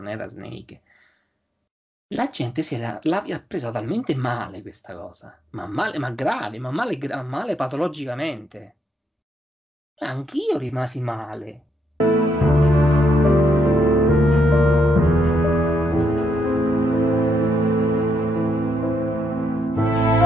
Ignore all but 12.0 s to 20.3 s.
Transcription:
Already playing: cello section A2, grand piano E3 E4 E5, viola section E4, clarinet A4
12.00 grand piano A3, viola section B3
12.41 grand piano D2, cello section D2, double bass section D2, viola section A3 D4, clarinet F4
12.84 grand piano A3
13.24 viola section G3 C4, grand piano F4 D5, clarinet G4
13.65 grand piano A2, clarinet A4
14.08 grand piano D2, viola section F3 A#3, clarinet A#4
14.51 viola section F3, grand piano F4 D5
14.96 double bass section E1, grand piano E2, cello section E2, viola section E3 B3, clarinet G#4
15.44 viola section B3, grand piano E4 D5
15.92 double bass section A1, grand piano A2, cello section A2, viola section E3 C4, clarinet G#4
16.44 grand piano C4
16.93 grand piano E4 C5, clarinet A4
17.41 grand piano E3
17.87 grand piano C4
18.36 grand piano E3
18.82 grand piano E4 C5
19.32 grand piano C4
19.76 double bass section A1, cello section A2, timpani A2, grand piano A2, viola section C4, violin section E4 A4, clarinet C5, oboe E5
20.20 grand piano C4 F4 F5, flute F5

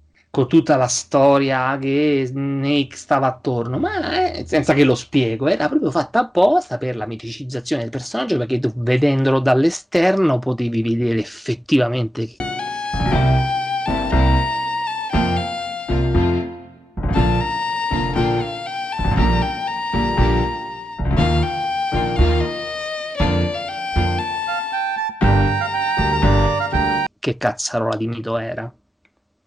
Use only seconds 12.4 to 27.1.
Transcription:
Already playing: violin F#5
12.59 violin G#5
12.93 upright bass A1, upright piano A1
13.00 upright piano A#1, upright bass A#1
13.05 upright piano B1, upright bass B1
13.11 upright piano C2 C3 G3 A#3 E4, upright bass C2, string section A#3 C4 E4, violin G5
13.86 upright piano G1 G2 C3 G3 A#3 E4, upright bass G1, string section A#3 C4 E4, violin A5
14.11 upright piano C2 C3 G3 A#3 E4, upright bass C2, string section A#3 C4 E4, violin A#5
14.87 violin A5
15.12 upright piano F2 C3 F3 A#3 F4, upright bass F2, string section A#3 C4 F4, violin G5
15.37 violin F5
15.88 upright piano C2 C3 F3 A#3 F4, upright bass C2, string section A#3 C4 F4
16.14 upright piano F2 C3 F3 A3 F4, upright bass F2, string section A3 C4 F4
16.97 upright bass G1, upright piano G1
17.03 upright piano G#1, upright bass G#1
17.09 upright piano A1, upright bass A1
17.14 upright piano A#1 A#2 D3 F3 A#3 F4, upright bass A#1, string section A#3 D4 F4, violin A5
17.40 violin A#5
17.90 upright piano F1 F2 D3 F3 A#3 F4, upright bass F1, string section A#3 D4 F4
18.15 upright piano A#1 A#2 D3 F3 A#3 F4, upright bass A#1, string section A#3 D4 F4, violin G5
18.41 violin F5
18.66 violin G5
18.92 violin A5
18.99 upright piano G1, upright bass G1
19.05 upright piano G#1, upright bass G#1
19.11 upright piano A1, upright bass A1
19.17 upright bass A#1, upright piano A#1 A#2 D3 G3 A#3 G4, string section A#3 D4 G4, violin A#5
19.42 violin G5
19.67 violin A#5
19.92 upright piano A#1 A#2 D3 G3 A#3 G4, upright bass A#1, string section A#3 D4 G4
20.17 upright piano A#1 A#2 D3 G3 A#3 G4, upright bass A#1, string section A#3 D4 G4
20.99 upright piano C2, upright bass C2
21.05 upright piano C#2, upright bass C#2
21.11 upright piano D2, upright bass D2
21.17 upright piano D#2 D#3 F3 A#3 F4, upright bass D#2, string section A#3 D#4 F4, violin F5
21.43 violin G5
21.92 upright piano A#1 A#2 D#3 F3 A#3 F4, upright bass A#1, string section A#3 D#4 F4
22.16 upright bass D#2, upright piano D#2 D#3 F3 A#3 F4, string section A#3 D#4 F4, violin F5
22.41 violin D#5
23.17 upright piano F2 D3 F3 A#3 F4, upright bass F2, string section A#3 D4 F4, violin D5
23.54 violin F5
23.68 violin G5
23.95 upright bass F2, upright piano F2 D3 F3 A#3 F4, string section A#3 D4 F4
24.19 violin A5
24.48 bandoneon F5
24.73 bandoneon G5
24.97 bandoneon A5
25.21 upright piano G1 G2 D3 G3 A#3 G4, upright bass G1, bandoneon G5, violin A#5
25.61 bandoneon F5
25.73 bandoneon G5
25.97 upright piano D2 D3 G3 A#3 G4, upright bass D2
26.11 bandoneon A#4
26.22 upright piano G1 G2 D3 G3 A#3 G4, upright bass G1, bandoneon D5
26.60 bandoneon F5
26.72 upright piano D2 D3 G3 A#3 G4, upright bass D2, bandoneon G5, violin A#5

